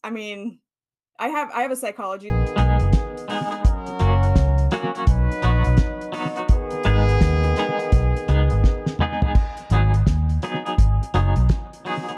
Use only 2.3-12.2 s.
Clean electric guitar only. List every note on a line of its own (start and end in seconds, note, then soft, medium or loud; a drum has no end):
2.56 2.76 G#3 medium
2.56 2.77 B3 medium
2.56 2.77 D#4 medium
2.56 2.78 G#4 medium
3.28 3.48 G#3 medium
3.28 3.48 B3 medium
3.28 3.49 D#4 medium
3.28 3.49 G#4 medium
3.51 3.61 G#3 medium
3.51 3.61 B3 medium
3.51 3.60 D#4 medium
3.51 3.60 G#4 medium
4.00 4.19 F#3 medium
4.00 4.20 A#3 loud
4.00 4.20 C#4 medium
4.00 4.20 F#4 medium
4.72 4.91 F#3 medium
4.72 4.91 A#3 loud
4.72 4.92 C#4 medium
4.72 4.92 F#4 loud
4.95 5.04 F#3 medium
4.95 5.04 A#3 medium
4.95 5.04 C#4 medium
4.95 5.03 F#4 medium
5.42 5.62 F#3 medium
5.42 5.62 B3 medium
5.42 5.62 D#4 medium
5.42 5.63 F#4 loud
6.12 6.33 F#3 medium
6.12 6.33 B3 medium
6.12 6.34 D#4 medium
6.12 6.33 F#4 medium
6.37 6.46 F#3 medium
6.37 6.46 B3 medium
6.37 6.46 D#4 medium
6.37 6.46 F#4 medium
6.85 7.04 G#3 medium
6.85 7.05 B3 medium
6.85 7.05 D#4 medium
6.85 7.05 G#4 loud
7.44 muted clean electric guitar stroke soft
7.58 7.76 G#3 medium
7.58 7.77 B3 medium
7.58 7.77 D#4 medium
7.58 7.77 G#4 loud
8.29 8.48 G#3 medium
8.29 8.48 B3 medium
8.29 8.48 D#4 medium
8.29 8.49 G#4 medium
9.00 9.19 G#3 medium
9.00 9.20 B3 medium
9.00 9.20 D#4 medium
9.00 9.20 G#4 medium
9.23 9.33 G#3 medium
9.23 9.32 B3 medium
9.23 9.32 D#4 medium
9.23 9.31 G#4 medium
9.72 9.91 F#3 medium
9.72 9.91 B3 medium
9.72 9.91 D#4 medium
9.72 9.92 G#4 loud
10.43 10.62 F#3 medium
10.43 10.62 B3 medium
10.43 10.63 D#4 medium
10.43 10.63 G#4 medium
10.65 10.75 F#3 medium
10.65 10.74 B3 medium
10.65 10.74 D#4 medium
10.65 10.74 G#4 medium
11.14 11.33 F#3 medium
11.14 11.33 B3 medium
11.14 11.34 D#4 medium
11.14 11.34 G#4 medium
11.85 12.04 F#3 medium
11.85 12.05 B3 medium
11.85 12.05 D#4 medium
11.85 12.05 G#4 loud
12.09 12.17 F#3 soft
12.09 12.17 B3 medium
12.09 12.17 D#4 medium
12.09 12.17 G#4 medium